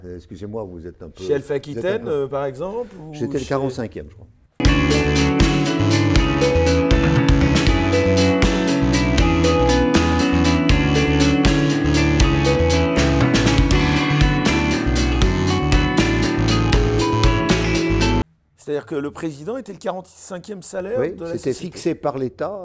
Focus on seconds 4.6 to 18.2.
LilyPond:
<<
  \new Staff \with { instrumentName = "Kalimba" } { \time 6/8 \key d \lydian \tempo 4. = 79 d'8 a'8 cis'8 e'8 d'8 e'8 | e'8 b'8 cis'8 e'8 cis'8 d'8 | e'8 b'8 cis'8 e'8 cis'8 d'8 | e'8 b'8 cis'8 e'8 cis'8 d'8 |
d'8 a'8 cis'8 e'8 d'8 e'8 | e'8 b'8 cis'8 e'8 cis'8 d'8 | fis'8 d'8 d'8 e'8 d'8 a8 | fis'8 d'8 d'8 e'8 d'8 a8 |
gis'8 e'8 e'8 fis'8 e'8 b8 | }
  \new Staff \with { instrumentName = "Clean electric guitar" } { \time 6/8 \key d \lydian << { <cis' d' fis'>8 d'2~ d'8 | <a cis' gis'>8 cis'4 a4 cis'8 | <a e' gis'>8 e'4 a4 e'8 | <d' gis'>8 gis'2~ gis'8 |
<cis' d' fis'>8 d'4 cis'4 d'8 | <a cis' gis'>8 cis'2~ cis'8 | <fis b d' fis'>8 fis'8 b8 d'4 fis'16 gis'16 | r8 fis'8 b8 d'4 gis'8 |
r8 b'8 cis'8 cis'16 e'8. a'8 | } \\ { d4 fis8 fis8 e8 d8 | cis4 e4 cis4 | fis,4 fis4 cis4 | e4 b8 gis8 fis8 e8 |
d4 fis4 a,4 | cis4 e8 a,8 b,8 cis8 | d4 fis4 a,4 | d4 fis4 a,4 |
a,4 e2 | } >> }
  \new Staff \with { instrumentName = "Fingered electric bass" } { \clef bass \time 6/8 \key d \lydian d,8. d,8 r16 d8 r16 gis,8. | cis,8. e,8 r16 cis,8 r16 cis,8 r16 | fis,8. fis,8 r16 fis8 r16 b,,8. | e,8. b,,8 r16 e,8 r16 e,8 r16 |
d,8. d,8 r16 d8 r16 d,8. | cis,8. e,8 r16 cis,8 r16 a,,8 r16 | d,8 r16 d8 r16 d,8 r16 b,,8. | fis,8. d,8 r16 a,,8 r16 a,,8. |
a,,8 r16 a,8 r16 a,,8 r16 gis,,8. | }
  \new DrumStaff \with { instrumentName = "Drums" } \drummode { \time 6/8 <hh bd>8 hh8 hh8 <hh bd sn>8 hh8 hh8 | <hh bd>8 hh8 hh8 bd16 tommh16 toml16 bd16 tomfh16 sn16 | <hh bd>8 hh8 hh8 <hh bd sn>8 hh8 hh8 | <hh bd>8 hh8 hh8 <hh sn>8 hh8 hh8 |
<hh bd>8 hh8 hh8 <hh bd sn>8 hh8 hh8 | <hh bd>8 hh8 hh8 sn8 toml16 sn16 sn16 bd16 | <cymc bd>8 hh8 <hh bd>8 <hh sn>8 hh8 hh8 | <hh bd>8 hh8 <hh bd>8 <hh sn>8 hh8 hh8 |
<hh bd>8 hh8 <hh bd>8 <hh sn>8 hh8 hh8 | }
>>